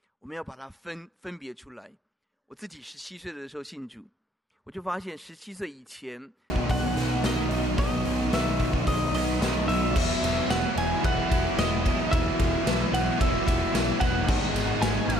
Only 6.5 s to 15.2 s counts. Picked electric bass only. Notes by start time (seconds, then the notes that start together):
Already playing: B1
6.70 B1
6.96 B1
7.23 B1
7.51 B1
7.77 B1
8.06 B1
8.33 B1
8.60 B1
8.87 B1
9.14 B1
9.41 B1
9.68 B1
9.96 E1
10.23 E1
10.48 E1
10.76 E1
11.04 E1
11.31 E1
11.58 E1
12.13 E1
12.39 E1
12.66 B1
12.92 B1
13.20 E1
13.48 E1
13.74 B1
14.01 E1
14.28 G#1
14.53 G#1
14.81 G#1
15.08 G#1